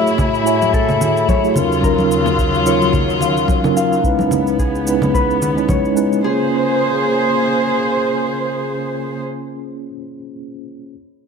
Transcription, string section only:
Already playing: A2 E4
1.56 D#2 C#3 F#3 F4
4.04 C#2 B3
6.24 C#3 A#3 G#4 C5

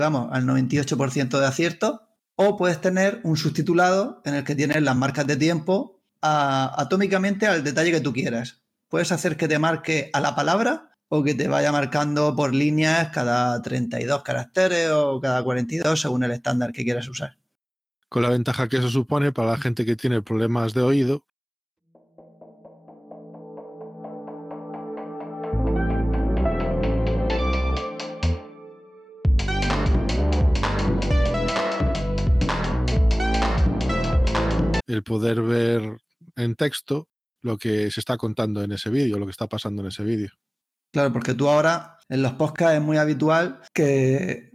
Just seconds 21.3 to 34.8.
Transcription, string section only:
21.80 E3
22.20 A3
22.38 G5
22.52 D4
22.67 B4
26.38 C5
30.11 B4
33.82 C5

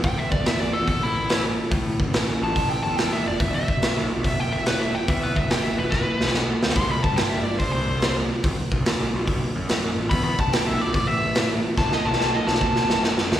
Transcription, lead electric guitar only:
0.05 G5
0.18 E5
0.31 D5
0.47 E5
0.60 D5
0.73 A4
0.89 A4
1.03 E4
2.44 A5
2.70 G5
2.83 A5
2.97 G5
3.13 E5
3.27 D5
3.41 E5
3.56 E5
4.25 E5
4.40 G5
4.53 E5
4.67 B4
4.82 E5
4.95 G5
5.10 E5
5.23 B4
5.36 E5
5.51 G5
5.63 E5
5.78 B4
5.92 B4
6.76 C6
6.91 B5
7.04 A5
7.16 G5
7.30 E5
7.44 D5
7.59 C5
7.72 C5
10.10 B5
10.24 B5
10.40 A5
10.53 G5
10.67 E5
10.81 D5
10.96 D5
11.08 E5
11.78 A5
11.93 D#5
12.05 A5
12.20 A5
12.34 D#5
12.47 A5
12.61 A5

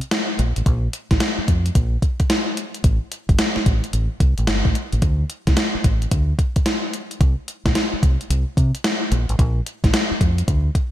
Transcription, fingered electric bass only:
0.39 A#1
0.56 A1
0.66 A#1
1.11 A1
1.38 muted fingered electric bass stroke
1.48 F2
1.75 A#1
2.84 A1
3.29 G1
3.57 muted fingered electric bass stroke
3.66 A1
3.93 A1
4.20 C2
4.38 A1
4.65 A1
4.93 A1
5.02 D2
5.47 C2
5.75 muted fingered electric bass stroke
5.84 A1
6.12 D2
7.21 C2
7.65 A#1
7.93 muted fingered electric bass stroke
8.03 C2
8.30 C2
8.57 C3
9.12 A#1
9.29 A1
9.39 A#1
9.84 A1
10.11 muted fingered electric bass stroke
10.21 F2
10.48 D2

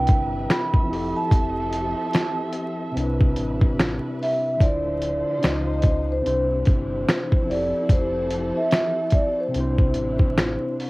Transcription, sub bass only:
Already playing: C2
0.09 G1
0.90 F1
1.32 F1
2.96 C2
3.37 A1
4.61 D1
5.44 C#2
6.26 C2
6.68 G1
7.50 F1
7.90 F1
9.55 C2
9.96 A1

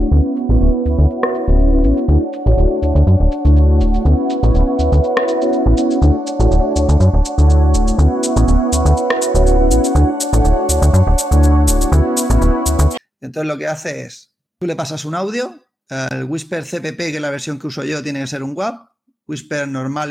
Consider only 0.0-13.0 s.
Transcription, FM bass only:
0.12 D2
0.49 A1
0.61 D1
0.86 D2
0.99 D2
1.48 D1
1.84 A1
2.08 D2
2.46 A1
2.57 D1
2.82 D2
2.95 D2
3.07 F#2
3.20 D1
3.45 D2
3.81 D1
4.05 D2
4.43 A1
4.54 D1
4.79 D2
4.92 D2
5.66 A1
6.02 D2
6.40 A1
6.51 D1
6.76 D2
6.89 D2
7.00 F#2
7.14 D1
7.38 D2
7.74 D1
7.99 D2
8.36 A1
8.48 D1
8.72 D2
8.85 D2
9.35 D1
9.70 A1
9.95 D2
10.33 A1
10.44 D1
10.69 D2
10.82 D2
10.93 F#2
11.07 D1
11.31 D2
11.68 D1
11.92 D2
12.30 A1
12.41 D1
12.66 D2
12.79 D2

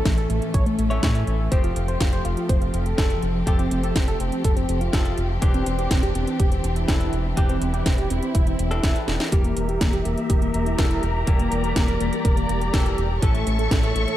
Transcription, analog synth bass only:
0.05 A1
0.30 A1
0.54 A1
0.79 A1
1.03 A2
1.27 A1
1.52 F1
1.76 F1
2.01 F1
2.25 F1
2.49 F1
2.74 F1
2.98 F1
3.23 F1
3.47 F1
3.71 F1
3.96 F1
4.20 F1
4.44 F1
4.69 F1
4.93 F1
5.18 F1
5.42 E1
5.66 E1
5.91 E1
6.15 E1
6.40 E1
6.64 E1
6.88 E1
7.13 E1
7.37 E1
7.62 E1
7.86 E1
8.10 E1
8.35 E1
8.59 E1
8.84 E1
9.08 E1
9.32 E1
9.57 E1
9.81 E1
10.05 E1
10.30 E1
10.54 E1
10.79 E1
11.03 E1
11.27 E1
11.52 E1
11.76 E1
12.00 E1
12.25 E1
12.49 E1
12.74 E1
12.98 E1
13.22 A1
13.47 A1
13.71 A1
13.95 A1

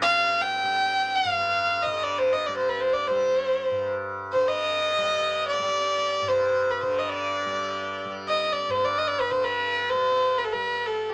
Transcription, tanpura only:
Already playing: G2 D3
0.00 G3
0.63 G3
1.24 G2
1.86 D3
2.48 G3
3.10 G3
3.70 G2
4.35 D3
4.98 G3
5.59 G3
6.22 G2
6.82 D3
7.46 G3
8.05 G3
8.68 G2
9.31 D3
9.94 G3
10.54 G3

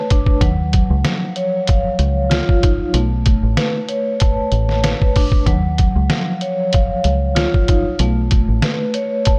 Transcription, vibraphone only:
Already playing: B4 C#5 A5
0.10 D4
0.42 F#3
1.05 F3
1.36 C#5
1.68 F5
2.30 F4
2.62 D#4
2.95 A3
3.57 B4
3.89 C#5
4.20 A5
4.84 B4
5.16 D4
5.47 F#3
6.10 F3
6.42 C#5
6.74 F5
7.35 F4
7.68 D#4
8.01 A3
8.62 B4
8.95 C#5
9.26 A5

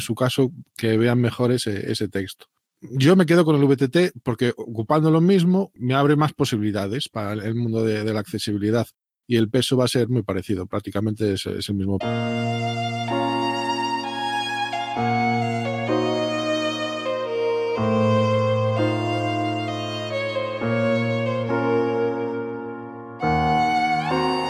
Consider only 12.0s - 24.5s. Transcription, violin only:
12.01 F5
13.08 A#5
14.04 G#5
14.73 F5
14.96 F#5
15.42 F5
15.65 C#5
15.87 D#5
17.06 C5
17.28 A#4
17.76 C5
18.77 F5
19.68 D#5
20.13 C#5
20.35 C5
20.57 C#5
21.26 C5
21.46 A#4
23.21 F#5
24.09 A#5

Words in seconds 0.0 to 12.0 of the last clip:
su caso que vean mejor ese, ese texto. Yo me quedo con el VTT porque ocupando lo mismo me abre más posibilidades para el mundo de, la accesibilidad y el peso va a ser muy parecido, prácticamente es el mismo